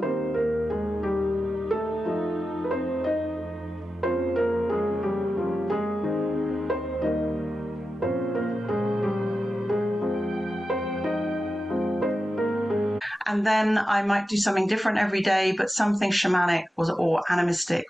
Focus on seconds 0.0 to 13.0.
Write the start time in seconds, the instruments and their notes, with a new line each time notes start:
0.02 string section D#2 A#2 D#3 D#4, felt piano D#3 A#3 C4 G4 C5
0.34 felt piano A#3 A#4
0.70 felt piano G#3 G#4
1.03 felt piano G3 G4
1.71 felt piano A3 A4
2.05 string section F2 F3 A3, felt piano F3 A3 D#4
2.64 felt piano B4
2.71 felt piano C4 C5
3.04 felt piano D#4 D#5
4.03 string section C#3 A#3, felt piano F3 C4 C#4 F4 C5
4.36 felt piano A#3 A#4
4.69 felt piano G#3 G#4
5.03 felt piano G3 G4
5.37 felt piano F3 C#4 F4
5.70 felt piano G#3 G#4
6.02 string section D#2 D#3 G#3 C4, felt piano D#3 C4 D#4
6.70 felt piano C4 C5
7.02 felt piano D#3 G3 A#3 D#4 D#5, string section G3 A#3
8.02 felt piano A#2 F3 C4 C#4 C5, string section A#2 C#3 F3 C5
8.35 felt piano A#3 A#4
8.69 felt piano G#3 G#4
9.03 felt piano G3 G4
9.69 felt piano G#3 G#4
10.02 felt piano F3 G#3 C4, string section G#3
10.06 string section F2 G5
10.70 felt piano C4 C5
11.04 felt piano D#4 D#5
11.70 felt piano F3 G#3 C4
12.01 string section G#2 D#3 A#3 C4, felt piano G#3 C4 D#4 C5
12.38 felt piano A#3 A#4
12.70 felt piano G#3 G#4